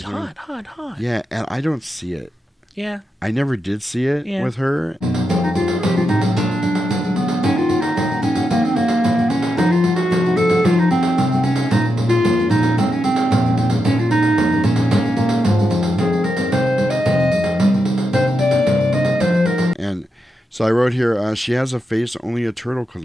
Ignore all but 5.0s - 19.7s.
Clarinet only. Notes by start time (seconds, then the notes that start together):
5.43 D#4
5.55 F4
5.79 G#4
5.83 G4
5.97 F4
6.09 D#4
6.37 D4
7.16 B3
7.44 C#4
7.57 F4
7.81 D#4
8.22 C#4
8.50 A#3
8.64 C4
8.76 A#3
9.29 C#4
9.57 D#4
9.72 F4
9.95 F#4
10.37 A4
10.65 F4
10.79 D#4
10.91 C4
11.44 C#4
11.72 D#4
12.09 F4
12.50 D#4
12.78 C4
12.92 C#4
13.04 C4
13.57 C4
13.85 C#4
13.99 F4
14.11 D#4
14.64 C#4
15.99 G#4
16.24 A#4
16.52 C5
16.90 D#5
18.14 C5
18.40 D5
18.93 D#5
19.21 C5
19.46 A#4
19.67 A#4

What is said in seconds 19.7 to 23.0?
and so I wrote here. Uh, she has a face only a turtle could